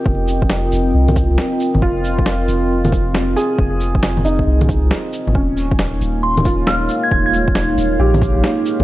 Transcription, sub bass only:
X:1
M:4/4
L:1/16
Q:"Swing 16ths" 1/4=136
K:Fm
V:1 name="Sub bass" clef=bass
F,,,6 F,,,2 C,,3 C,, z3 A,,, | F,,,6 F,,,8 z2 | F,,,6 F,,,2 C,,3 C,, z3 A,,, | E,,,6 E,,,8 z2 |
E,,,6 E,,,2 B,,,3 B,,, z3 A,,, |]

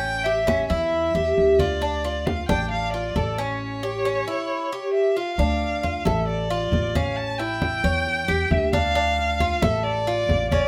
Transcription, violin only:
X:1
M:4/4
L:1/8
Q:1/4=134
K:Dm
V:1 name="Violin"
g e2 e4 d- | d2 f g f d2 ^c- | ^c6 e f- | f3 e d3 f |
a g4- g e f- | f3 e d3 d |]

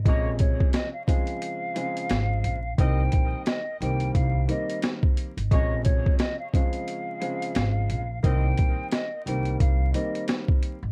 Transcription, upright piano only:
X:1
M:4/4
L:1/8
Q:"Swing 16ths" 1/4=88
K:Bbdor
V:1 name="Upright piano" clef=bass
[C,D,F,A,]2 z [D,F,A,C]2 [D,F,A,C]2 z | [E,G,B,C]2 z [E,G,B,C]2 [E,G,B,C]2 z | [C,D,F,A,]2 z [D,F,A,C]2 [D,F,A,C]2 z | [E,G,B,C]2 z [E,G,B,C]2 [E,G,B,C]2 z |]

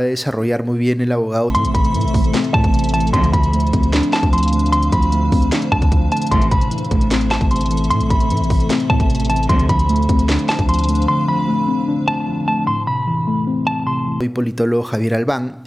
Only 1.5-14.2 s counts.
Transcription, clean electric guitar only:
X:1
M:4/4
L:1/8
Q:1/4=151
K:Am
V:1 name="Clean electric guitar"
c' b3 z a2 a | c' b3 z a c'2 | c' b3 z a2 a | c' b3 z a c'2 |
c' b3 z a2 a | c' b3 z a c'2 | c' b3 z a2 a | c' b3 z a c'2 |]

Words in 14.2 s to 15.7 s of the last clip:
y politólogo Javier Albán